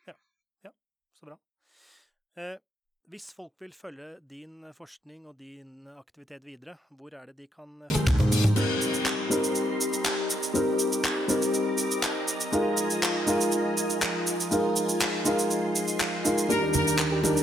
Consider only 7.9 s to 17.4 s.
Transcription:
Already playing: G#3 C4 G4 A#4 G5 A#5 C6
7.94 G#4, muted fingered electric bass stroke, closed hi-hat, high tom, shaker
8.06 D#2 A#3, kick, clap, closed hi-hat, mid tom, shaker
8.19 G#2 C5, closed hi-hat, mid tom, low conga
8.31 A#3, open hi-hat, shaker
8.44 G4, closed hi-hat, mid tom, muted conga, high conga, shaker
8.55 G3 C4 D#4 G4 A#4 D#5 A#5 C6, crash, shaker
8.81 shaker
8.94 shaker
9.06 clap, shaker
9.30 G3 C4 D#4 A#4, shaker
9.44 shaker
9.55 shaker
9.81 shaker
9.93 shaker
10.05 clap, shaker
10.30 shaker
10.43 shaker
10.53 G3 C4 D#4 A#4 D6, shaker
10.79 shaker
10.92 shaker
11.04 clap, shaker
11.28 G3 C4 D#4 A#4, shaker
11.42 shaker
11.54 shaker
11.78 shaker
11.91 shaker
12.03 clap, shaker
12.28 shaker
12.41 shaker
12.52 G#3 D#4 F4 A#4 G#5, shaker
12.77 shaker
12.90 shaker
13.03 clap, shaker
13.26 G#3 D#4 F4 A#4, shaker
13.41 shaker
13.52 shaker
13.78 shaker
13.90 shaker
14.02 clap, shaker
14.27 shaker
14.40 shaker
14.51 G#3 D#4 F4 A#4 C6, shaker
14.76 shaker
14.89 shaker
15.01 clap, shaker
15.25 G#3 D#4 F4 A#4, shaker
15.39 shaker
15.51 shaker
15.76 shaker
15.88 shaker
15.99 clap, shaker
16.24 G#3 D#4 F4 A#4, shaker
16.38 shaker
16.48 D#3 G3 A#3 D4 D#4 A#4 D5 G5 A#5, shaker
16.62 D4
16.74 D#4 A#4, muted conga, low conga, shaker
16.87 D#4, shaker
16.99 A#4, clap, shaker
17.12 G4
17.23 G3 D4 D#4 A#4, muted conga, shaker
17.37 D4, shaker

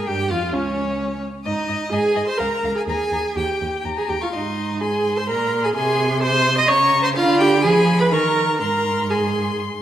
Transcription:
0.07 G2 G4 G5
0.30 F2 F4 F5
0.53 C#2 C#4 C#5
1.45 G#2 D#4 D#5
1.68 G#2 D#5
1.92 G#2 G#4 D#5 G#5
2.16 G#2 D#5
2.27 C5 C6
2.38 C#2 A#4 F5 A#5
2.64 C#2 F5
2.75 G#4 G#5
2.87 D#2 G#4 G#5 A#5
3.12 D#2 A#5
3.36 D#2 G4 G5
3.61 D#2
3.85 D#2 A#5
3.97 G#4 G#5
4.09 D#2 G4 G5
4.21 F4 F5 C#6
4.32 G#2 D#4 D#5 C6
4.80 G#4 G#5 C6
5.17 C5 C6
5.29 A#2 A#4 A#5
5.64 G#4 G#5
5.75 C3 G#4 G#5 C6
6.23 C5 C6
6.58 D#5 D#6
6.68 C#3 C#5 A#5 C#6
7.03 C5 C6
7.16 D3 F4 F5 B5
7.40 G4 G5
7.62 F3 G#4 G#5 B5
7.99 B4 B5
8.11 D#3 A#4 A#5 C#6
8.60 G#2 A#4 A#5 C6
9.10 G#4 G#5 C6

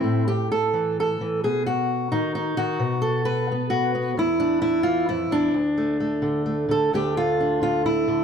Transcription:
Already playing: A3 C4 E4
0.04 A2
0.28 G4
0.52 A4
0.73 E3
1.00 A4
1.21 E3
1.44 B2 G#4
1.66 F#4
2.12 D#3 D#4
2.35 D#4
2.57 D#3 F#4
2.79 B2
3.02 A4
3.25 B4
3.51 B3
3.70 F#4
3.95 B3
4.17 E2 E4
4.40 D4
4.62 E4
4.83 E3 F4
5.09 F2 E4
5.31 E2 D4
5.54 D2
5.77 A3
6.00 A3
6.22 D3
6.46 A3
6.69 D3 A4
6.93 D2 D3 A3 D4 G4
7.17 F4
7.40 D4
7.62 D3 F4
7.86 E4
8.08 D3

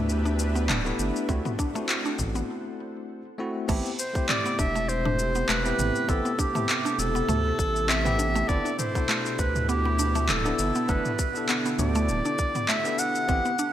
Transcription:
Already playing: D2 A3 B3 D4 E4 G4 B4 E5
0.09 shaker
0.25 D4, shaker
0.39 shaker
0.55 B3, shaker
0.69 D1 A3, clap, mid tom, shaker
0.85 A3 B3 D4 E4, shaker
0.99 G1, shaker
1.16 shaker
1.28 D2 A3 C4 E4 F#4 A4 C5 F#5, kick, shaker
1.45 B3, mid tom, shaker
1.59 D4, kick, shaker
1.74 A3 C4 E4 F#4, shaker
1.89 clap, shaker
2.05 D4, shaker
2.19 A1, kick, mid tom, shaker
2.35 B3, shaker
3.38 A3 C4 E4 F#4
3.68 A1 C3 A3 B3 C4 E4 G4, kick, crash, shaker
3.86 shaker
3.99 C5, shaker
4.13 A3 C4 E4 G4, kick, shaker
4.29 C4 D5, clap, mid tom, shaker
4.46 B3, shaker
4.59 E1 D4 E5, kick, shaker
4.75 A3, shaker
4.89 C5, shaker
5.05 D4, mid tom
5.19 shaker
5.35 B3, shaker
5.49 E1 A3 B4, clap, shaker
5.64 B3 C4 E4 G4, shaker
5.79 A1, mid tom, shaker
5.95 shaker
6.08 A1 B3 C4 E4 G4 A4, kick, shaker
6.25 B3, shaker
6.39 D4 G4, kick, shaker
6.53 A3 B3 C4 E4, mid tom, shaker
6.57 G4
6.69 clap, shaker
6.85 D4, shaker
6.99 E1 A4, shaker
7.15 B3, shaker
7.29 D2 A3, mid tom, shaker
7.59 A1, kick, shaker
7.76 shaker
7.89 C4 E5, clap, shaker
8.05 B3 C4 E4 G4, mid tom, shaker
8.19 D4, shaker
8.35 A3, shaker
8.48 G1 B2 D3 B3 D4 E4 G4 A4 D5, kick, shaker
8.65 D4, shaker
8.78 C5, mid tom, shaker
8.94 B2 B3 D4 E4 A4, kick, shaker
9.09 A3, clap, shaker
9.26 shaker
9.39 D2 B4, kick, shaker
9.56 mid tom, shaker
9.69 B3 G4, shaker
9.85 B3
9.99 D4, shaker
10.15 A3, shaker
10.29 D1 A4, clap, mid tom, shaker
10.45 B3 D4 E4 A4, shaker
10.59 G1, shaker
10.75 B3, shaker
10.88 G1 A3 B3 D4 E4 A4 B4, kick, shaker
11.05 mid tom, shaker
11.19 kick, shaker
11.33 B3 D4 E4 A4, shaker
11.49 B3, clap, shaker
11.66 B3, shaker
11.79 D2 D4 D5, mid tom, shaker
11.95 A3, shaker
12.09 D1, shaker
12.25 D4, shaker
12.39 kick, shaker
12.55 B3, mid tom, shaker
12.69 A3 E5, clap, shaker
12.84 B3 D4 E4 A4, shaker
12.99 F#5, shaker
13.15 shaker
13.28 A1 C3 A3 B3 C4 E4 G4, kick, shaker
13.45 B3, shaker
13.59 D4, shaker

